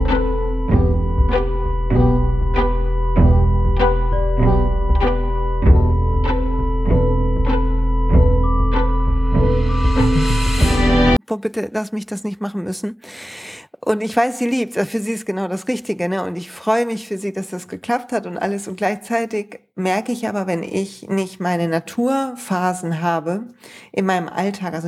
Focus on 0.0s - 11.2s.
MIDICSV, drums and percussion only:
0, 0, Header, 1, 2, 480
1, 0, Start_track
1, 0, Key_signature, 1, "minor"
1, 0, Tempo, 618557
1, 553, Time_signature, 4, 2, 24, 8
1, 8665, End_track
2, 0, Start_track
2, 0, Title_t, "Taiko and cinematic ensemble drums"
2, 553, Note_on_c, 9, 41, 86
2, 631, Note_off_c, 9, 41, 0
2, 916, Note_on_c, 9, 41, 66
2, 994, Note_off_c, 9, 41, 0
2, 1275, Note_on_c, 9, 41, 60
2, 1353, Note_off_c, 9, 41, 0
2, 1514, Note_on_c, 9, 41, 66
2, 1591, Note_off_c, 9, 41, 0
2, 1873, Note_on_c, 9, 41, 69
2, 1951, Note_off_c, 9, 41, 0
2, 2472, Note_on_c, 9, 41, 81
2, 2550, Note_off_c, 9, 41, 0
2, 2834, Note_on_c, 9, 41, 68
2, 2912, Note_off_c, 9, 41, 0
2, 3193, Note_on_c, 9, 41, 65
2, 3271, Note_off_c, 9, 41, 0
2, 3437, Note_on_c, 9, 41, 62
2, 3514, Note_off_c, 9, 41, 0
2, 3794, Note_on_c, 9, 41, 67
2, 3872, Note_off_c, 9, 41, 0
2, 4397, Note_on_c, 9, 41, 80
2, 4475, Note_off_c, 9, 41, 0
2, 4755, Note_on_c, 9, 41, 66
2, 4833, Note_off_c, 9, 41, 0
2, 5113, Note_on_c, 9, 41, 63
2, 5191, Note_off_c, 9, 41, 0
2, 5353, Note_on_c, 9, 41, 60
2, 5431, Note_off_c, 9, 41, 0
2, 5710, Note_on_c, 9, 41, 67
2, 5788, Note_off_c, 9, 41, 0
2, 6311, Note_on_c, 9, 41, 81
2, 6389, Note_off_c, 9, 41, 0
2, 6669, Note_on_c, 9, 41, 64
2, 6746, Note_off_c, 9, 41, 0
2, 7034, Note_on_c, 9, 41, 61
2, 7112, Note_off_c, 9, 41, 0
2, 7274, Note_on_c, 9, 41, 56
2, 7352, Note_off_c, 9, 41, 0
2, 7635, Note_on_c, 9, 41, 70
2, 7713, Note_off_c, 9, 41, 0
2, 7756, Note_on_c, 9, 45, 74
2, 7834, Note_off_c, 9, 45, 0
2, 7879, Note_on_c, 9, 47, 72
2, 7956, Note_off_c, 9, 47, 0
2, 7993, Note_on_c, 9, 45, 78
2, 8070, Note_off_c, 9, 45, 0
2, 8118, Note_on_c, 9, 43, 74
2, 8196, Note_off_c, 9, 43, 0
2, 8235, Note_on_c, 9, 41, 89
2, 8313, Note_off_c, 9, 41, 0
2, 8665, End_track
0, 0, End_of_file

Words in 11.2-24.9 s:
boah, bitte lass mich das nicht machen müssen. Und ich weiß, sie liebt, für sie ist genau das Richtige, ne? Und ich freue mich für sie, dass das geklappt hat und alles. Und gleichzeitig merke ich aber, wenn ich nicht meine Naturphasen habe in meinem Alltag, also